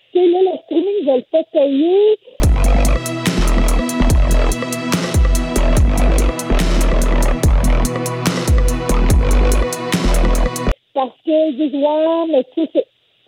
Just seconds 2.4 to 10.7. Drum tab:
HH |x-x-x-x-x-x-x-x-|x-x-x-x-x-x-x-x-|x-x-x-x-x-x-x-x-|x-x-x-x-x-x-x-x-|
CP |--------x-------|--------x-------|--------x-------|--------x-------|
SD |-----r--o--r-r--|-----r--or-r----|-----r--o--r-r--|-----r--or-r----|
BD |o---------------|o---------o-----|o---------------|o---------o-----|

HH |x-x-x-x-x-x-x-x-|
CP |--------x-------|
SD |-----r--o--r-r--|
BD |o---------------|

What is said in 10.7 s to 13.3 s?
parce que je dis, ouais, mais tu sais, c'est...